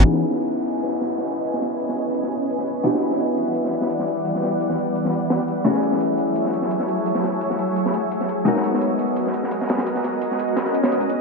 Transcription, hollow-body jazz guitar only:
X:1
M:4/4
L:1/8
Q:1/4=171
K:C#m
V:1 name="Hollow-body jazz guitar"
[E,B,CDEG]8- | [E,B,CDEG]8 | [B,=DEF=G]8- | [B,=DEF=G]8 |
[A,CEFG]8- | [A,CEFG]8 | [G,B,DF^A]8- | [G,B,DF^A]8 |]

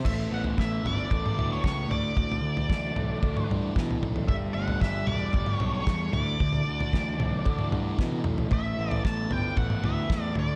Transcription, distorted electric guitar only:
X:1
M:4/4
L:1/8
Q:1/4=114
K:D
V:1 name="Distorted electric guitar"
A, B, A, B, A E A, D, | D, A, E, A, A D E, A, | G, A, G, A, G D G, D, | D, A, E, A, A D E, A, |
A, B, A, B, A E A, D, |]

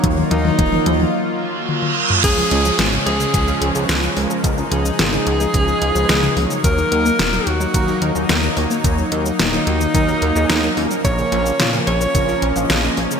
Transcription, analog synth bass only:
X:1
M:4/4
L:1/16
Q:1/4=109
K:Ebm
V:1 name="Analog synth bass" clef=bass
E,, z E,, z E,,, z E,, z8 z | D,, z D,, z A,,, z D,, z D,, z D,, D,, D,, z D,, z | D,, z D,, z A,,, z D,, z D,, z D,, D,, D,, z D,, z | E,, z E,, z E,,, z E,, z E,, z E,, E,, E,, z E,, z |
E,, z E,, z E,,, z E,, z E,, z E,, E,, E,, z E,, z | B,,, z B,,, z B,, z B,,, z B,,, z B,,, B,,, B,,, z B,,, z |]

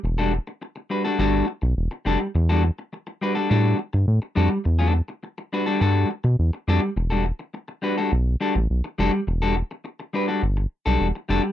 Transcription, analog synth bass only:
X:1
M:4/4
L:1/16
Q:1/4=104
K:Em
V:1 name="Analog synth bass" clef=bass
E,,,3 z4 z G,,,2 z B,,, E,,, z =F,,, z | E,,3 z4 z A,,2 z G,, A,, z =F,, z | E,,3 z4 z G,,2 z B,, E,, z =F,, z | E,,,3 z4 z B,,,2 z A,,, B,,, z =F,,, z |
E,,,3 z4 z G,,,2 z B,,, E,,, z =F,,, z |]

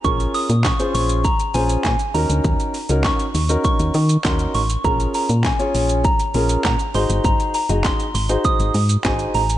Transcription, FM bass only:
X:1
M:4/4
L:1/16
Q:1/4=100
K:Bbm
V:1 name="FM bass" clef=bass
B,,,2 z B,,2 z B,,,3 z B,,,2 B,, z E,, =D,, | E,, z2 D,,2 z E,,2 z E,, E,2 E,,2 =A,,,2 | B,,,2 z B,,2 z B,,,3 z B,,,2 B,, z A,,, =G,,, | A,,, z2 G,,,2 z A,,,2 z A,,, A,,2 A,,,2 =A,,,2 |]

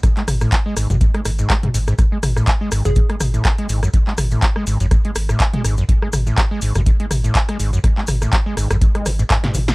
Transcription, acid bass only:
X:1
M:4/4
L:1/16
Q:"Swing 16ths" 1/4=123
K:Alyd
V:1 name="Acid bass" clef=bass
G,, G, z A,, z G, G,, F,, G,, G, G,, G,, G, G,, G,, G,, | G,, G, z A,, z G, G,, F,, G,, G, z A,, z G, G,, F,, | G,, G, z A,, z G, G,, F,, G,, G, z A,, z G, G,, F,, | G,, G, z A,, z G, G,, F,, G,, G, z A,, z G, G,, F,, |
G,, G, z A,, z G, G,, F,, G,, G, G,, G,, G,, G,, F, B,, |]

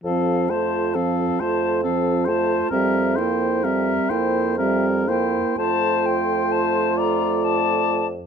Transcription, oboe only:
X:1
M:6/8
L:1/8
Q:3/8=44
K:F
V:1 name="Oboe"
A c A c A c | B c B c B c | c3 d3 |]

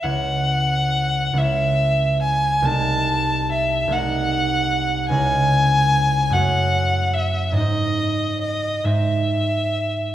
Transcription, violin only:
X:1
M:6/8
L:1/8
Q:3/8=47
K:C#m
V:1 name="Violin"
f3 e2 g | a2 e _g3 | g3 f2 e | d2 d e3 |]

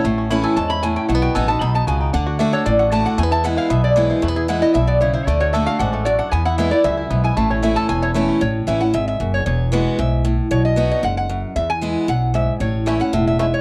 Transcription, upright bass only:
X:1
M:4/4
L:1/8
Q:1/4=230
K:A
V:1 name="Upright bass" clef=bass
A,,,4 E,,4 | B,,,2 A,,,2 B,,,2 C,,2 | D,,4 A,,,4 | E,,4 B,,,4 |
E,,4 B,,,4 | D,,4 A,,,4 | E,,4 C,,2 B,,,2 | A,,,4 E,,,4 |
A,,,2 A,,,2 G,,,2 F,,,2 | E,,,4 B,,,4 | B,,,4 F,,,4 | E,,4 B,,,4 |
A,,,4 E,,,4 |]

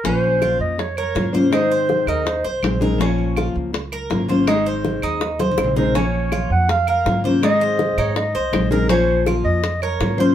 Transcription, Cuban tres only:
X:1
M:4/4
L:1/8
Q:1/4=163
K:Bbm
V:1 name="Cuban tres"
D2 F z2 B2 c | E c2 E2 c2 B | D2 F z2 B2 c | E c2 E2 c2 B |
D2 F z2 B2 c | E c2 E2 c2 B | D2 F z2 B2 c |]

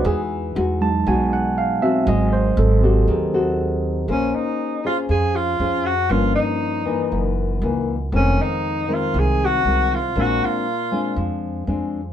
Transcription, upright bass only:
X:1
M:4/4
L:1/8
Q:1/4=119
K:G#phr
V:1 name="Upright bass" clef=bass
E,,2 E,,2 B,,,4 | G,,,2 G,,,2 D,,4 | [K:Bbm] B,,, z3 F,,2 F,,2 | =G,,, z3 _G,,,2 D,,2 |
F,,, z3 C,,2 C,,2 | B,,, z3 F,,2 F,,2 |]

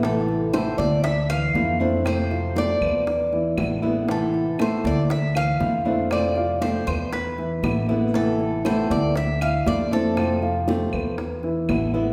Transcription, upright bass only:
X:1
M:4/4
L:1/8
Q:1/4=118
K:Am
V:1 name="Upright bass" clef=bass
A,,,3 D,,3 F,,2- | F,,3 E,,3 A,,,2- | A,,,3 D,,3 F,,2- | F,,3 E,,3 A,,,2- |
A,,,3 D,,3 F,,2- | F,,3 E,,3 A,,,2 |]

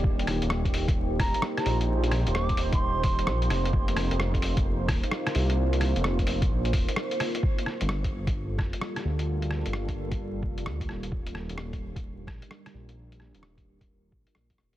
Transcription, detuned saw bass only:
X:1
M:4/4
L:1/16
Q:"Swing 16ths" 1/4=130
K:Gm
V:1 name="Detuned saw bass" clef=bass
E,,,3 E,,,6- E,,, E,,, z3 B,,,2- | B,,,3 E,,,6- E,,, E,,,2 B,,,2 F,,,2- | F,,,3 F,,,6- F,,, E,,, z3 C,,2- | C,,3 F,,,4- F,,, B,,,2 E,,, z4 z |
z3 G,,,6- G,,, F,,, z3 D,,2- | D,,3 G,,,6- G,,, F,,,2 D,,2 E,,,2- | E,,,3 E,,,6- E,,, B,,, z3 B,,,2- | B,,,3 E,,,6- E,,, B,,, z B,,,2 E,,,2 |]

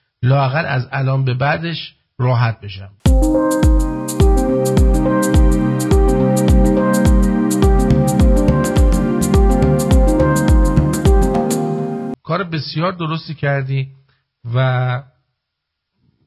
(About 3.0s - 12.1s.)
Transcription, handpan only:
X:1
M:4/4
L:1/16
Q:"Swing 16ths" 1/4=105
K:Cm
V:1 name="Handpan"
C E c4 z2 G C C2 C E c2- | c2 z2 G C C2 C E c4 z2 | G C C2 C D c4 z2 G C C2 | C E c4 z2 G C B, z4 z |]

